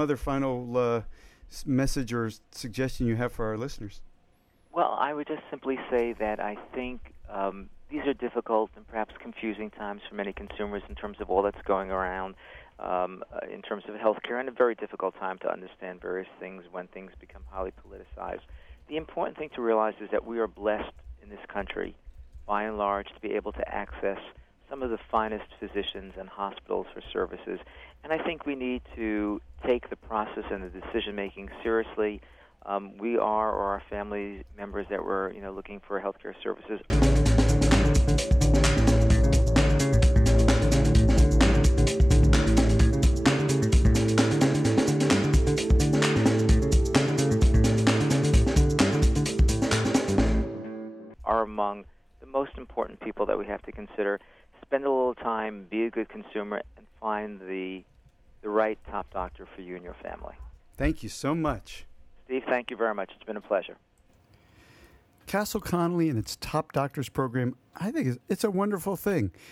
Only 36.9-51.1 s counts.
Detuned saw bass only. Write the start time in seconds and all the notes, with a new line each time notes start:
36.92 A1
37.26 A1
37.61 A1
38.08 A1
38.41 A1
38.77 A1
39.10 A1
39.47 A1
39.93 A1
40.26 A1
40.62 A1
40.95 A1
41.31 A1
41.77 A1
42.11 A1
42.46 A1
50.18 A1